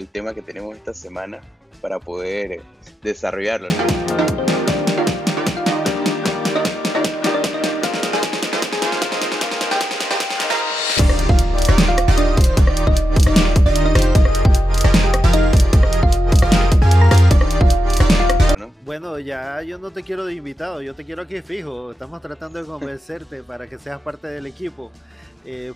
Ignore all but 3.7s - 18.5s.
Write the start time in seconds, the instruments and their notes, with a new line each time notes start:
Already playing: analog synth pad F2 D#3 G#3 A#3 G5, grand piano F3 G#3 A#3 D#4 G4 G5
3.79 supersaw synth F3 F4 G4 G#4 A#4 D#5, synth pluck F4 F5
3.89 kick, snare, closed hi-hat
4.06 grand piano F3 G#3 A#3 D#4, closed hi-hat
4.10 grand piano F4
4.19 supersaw synth F3 F4 G4 G#4 A#4 F5, synth pluck D#4 D#5
4.28 kick, closed hi-hat
4.38 synth pluck C4 C5
4.48 supersaw synth F3 F4 G4 G#4 A#4 D5, snare, closed hi-hat
4.66 analog synth pad D#2 D5, grand piano D#3 G3 A#3 D5, supersaw synth D#3 D#4 F4 G4 D5, synth pluck D4 D5, kick, snare, closed hi-hat, riser
4.70 grand piano G4
4.87 snare, closed hi-hat
4.98 supersaw synth D#3 D#4 F4 G4 D5, synth pluck F4 F5
5.07 kick, snare, closed hi-hat
5.27 snare, closed hi-hat
5.37 supersaw synth D#3 D#4 F4 G4 D5
5.47 kick, snare, closed hi-hat
5.57 synth pluck F4 F5
5.66 supersaw synth D#3 D#4 F4 G4 D#5, snare, closed hi-hat
5.85 grand piano D#3 G3 A#3 D4 G4, synth pluck D4 D5, kick, snare, closed hi-hat
5.96 supersaw synth D#3 D#4 F4 G4 D5
6.06 snare, closed hi-hat
6.24 grand piano D#3 G3 A#3 D5, supersaw synth D#3 D#4 F4 G4 D5, kick, snare, closed hi-hat
6.28 grand piano G4
6.45 snare, closed hi-hat
6.55 supersaw synth D#3 D#4 F4 G4 D5, synth pluck D#4 D#5
6.65 kick, snare, closed hi-hat
6.85 snare, closed hi-hat
6.95 supersaw synth D#3 D#4 F4 G4 D5, synth pluck D#4 D#5
7.04 kick, snare, closed hi-hat
7.22 grand piano D#3 G3 A#3 D4 G4, supersaw synth D#3 D#4 F4 G4 D#5, snare, closed hi-hat
7.34 synth pluck D4 D5
7.44 kick, snare, closed hi-hat
7.54 supersaw synth D#3 D#4 F4 G4 D5, synth pluck D#4 D#5
7.64 snare, closed hi-hat
7.81 analog synth pad A#2 G#3 C4 D#4, grand piano D#3 G#3 A#3 C4 F4, supersaw synth A#3 F4 G#4 C5 D#5, synth pluck F4 F5, kick, snare, closed hi-hat
7.94 snare
8.03 snare, closed hi-hat
8.13 supersaw synth A#3 F4 G#4 C5 D#5, synth pluck G#4 G#5, snare
8.23 kick, snare, closed hi-hat
8.33 snare
8.43 snare, closed hi-hat
8.53 supersaw synth A#3 F4 G#4 C5 D#5, snare
8.62 kick, snare, closed hi-hat
8.73 synth pluck G#4 G#5, snare
8.82 supersaw synth A#3 F4 G#4 C5 F5, snare, closed hi-hat
8.92 snare
9.01 grand piano D#3 G#3 A#3 C4 F4, synth pluck F4 F5, kick, snare, closed hi-hat
9.12 supersaw synth A#3 F4 G#4 C5 D#5, snare
9.22 snare, closed hi-hat
9.32 snare
9.39 grand piano D#3 G#3 A#3 C4 F4, supersaw synth A#3 F4 G#4 C5 D#5, kick, snare, closed hi-hat
9.51 snare
9.61 snare, closed hi-hat
9.71 supersaw synth A#3 F4 G#4 C5 D#5, synth pluck G4 G5, snare
9.81 kick, snare, closed hi-hat
9.91 snare
10.00 snare, closed hi-hat
10.11 supersaw synth A#3 F4 G#4 C5 D#5, synth pluck G4 G5, snare
10.20 kick, snare, closed hi-hat, reverse cymbal
10.30 snare
10.38 grand piano D#3 G#3 A#3 C4 D#4, snare, closed hi-hat
10.50 supersaw synth A#3 F4 G#4 C5 F5, synth pluck A#4 A#5, snare
10.70 high tom
10.79 mid tom
10.90 snare
10.99 808-style bass D#1, supersaw synth D#3 D#4 F4 G4 D5, synth pluck D4 D5, digital synth lead D5, kick, closed hi-hat, crash, impact
11.09 cross-stick
11.19 closed hi-hat
11.29 808-style bass D#1, supersaw synth D#3 D#4 F4 G4 D5, synth pluck F4 F5, digital synth lead D5, kick
11.39 closed hi-hat
11.58 closed hi-hat
11.62 closed hi-hat
11.65 808-style bass D#1, supersaw synth D#3 D#4 F4 G4 D5, digital synth lead D5, cross-stick, closed hi-hat
11.78 snare, closed hi-hat
11.88 synth pluck F4 F5
11.98 cross-stick, closed hi-hat
12.08 808-style bass D#1, supersaw synth D#3 D#4 F4 G4 D#5, digital synth lead D#5
12.18 synth pluck D4 D5, closed hi-hat
12.37 808-style bass D#1, supersaw synth D#3 D#4 F4 G4 C5, digital synth lead C5, kick, closed hi-hat
12.41 closed hi-hat
12.44 closed hi-hat
12.57 808-style bass D#1, supersaw synth D#3 D#4 F4 G4 D5, digital synth lead D5, kick, closed hi-hat
12.67 cross-stick
12.77 closed hi-hat
12.87 808-style bass D#1, supersaw synth D#3 D#4 G4 D5, synth pluck D#4 D#5, digital synth lead D5, kick
12.97 closed hi-hat
13.16 kick, closed hi-hat
13.20 closed hi-hat
13.23 808-style bass D#1, supersaw synth D#3 D#4 F4 G4 D5, synth pluck D#4 D#5, digital synth lead D5, cross-stick, closed hi-hat
13.36 snare, closed hi-hat
13.56 kick, closed hi-hat
13.66 808-style bass D#1, supersaw synth D#3 D#4 F4 G4 D#5, synth pluck D4 D5, digital synth lead D#5
13.76 closed hi-hat
13.86 synth pluck D#4 D#5
13.95 808-style bass F1, supersaw synth D#3 D#4 F4 G4 C5, digital synth lead C5, cross-stick, closed hi-hat
13.99 closed hi-hat
14.02 closed hi-hat
14.15 808-style bass F1, supersaw synth F3 F4 G4 G#4 A#4 D#5, synth pluck D#4 D#5, digital synth lead D#5, kick, closed hi-hat
14.25 cross-stick
14.35 closed hi-hat
14.45 808-style bass F1, supersaw synth F3 F4 G#4 A#4, synth pluck G4 G5, digital synth lead D#5, kick
14.55 closed hi-hat
14.74 closed hi-hat
14.78 closed hi-hat
14.81 808-style bass F1, supersaw synth F3 F4 G4 G#4 A#4 D#5, digital synth lead D#5, cross-stick, closed hi-hat
14.94 snare, closed hi-hat
15.04 synth pluck G4 G5
15.14 cross-stick, closed hi-hat
15.24 808-style bass F1, supersaw synth F3 F4 G4 G#4 A#4 F5, digital synth lead F5
15.33 synth pluck D#4 D#5, closed hi-hat
15.53 808-style bass F1, supersaw synth F3 F4 G4 G#4 A#4 D5, digital synth lead D5, kick, closed hi-hat
15.57 closed hi-hat
15.60 closed hi-hat
15.73 808-style bass F1, supersaw synth F3 F4 G4 G#4 A#4 D#5, digital synth lead D#5, kick, closed hi-hat
15.83 cross-stick
15.93 closed hi-hat
16.03 808-style bass F1, supersaw synth F3 A#4 D#5, synth pluck F4 F5, digital synth lead D#5, kick
16.12 closed hi-hat
16.32 kick, closed hi-hat
16.36 closed hi-hat
16.39 808-style bass F1, supersaw synth F3 F4 G4 G#4 A#4 D#5, synth pluck F4 F5, digital synth lead D#5, cross-stick, closed hi-hat
16.52 snare, closed hi-hat
16.72 kick, closed hi-hat
16.82 808-style bass F2, supersaw synth F3 F4 G4 G#4 A#4 F5, synth pluck G#4 G#5, digital synth lead F5
16.91 closed hi-hat
17.01 synth pluck A#4 A#5
17.11 808-style bass F2, supersaw synth F3 F4 G4 G#4 A#4 F5, digital synth lead F5, cross-stick, closed hi-hat
17.15 closed hi-hat
17.18 closed hi-hat
17.31 808-style bass D#1, supersaw synth D#3 D#4 F4 D5, synth pluck D4 D5, digital synth lead D5, kick, closed hi-hat
17.41 cross-stick
17.51 closed hi-hat
17.61 808-style bass D#1, supersaw synth D#3 D#4 F4 D5, synth pluck F4 F5, digital synth lead D5, kick
17.70 closed hi-hat
17.90 closed hi-hat
17.93 closed hi-hat
17.97 808-style bass D#1, supersaw synth D#3 D#4 F4 G4 D5, digital synth lead D5, cross-stick, closed hi-hat
18.10 snare, closed hi-hat
18.20 synth pluck F4 F5
18.30 cross-stick, closed hi-hat
18.40 808-style bass D#1, supersaw synth D#3 D#4 F4 G4 D#5, digital synth lead D#5
18.49 synth pluck D4 D5, closed hi-hat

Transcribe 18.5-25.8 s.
¿no? Bueno, ya yo no te quiero de invitado, yo te quiero aquí fijo. Estamos tratando de convencerte para que seas parte del equipo. Eh,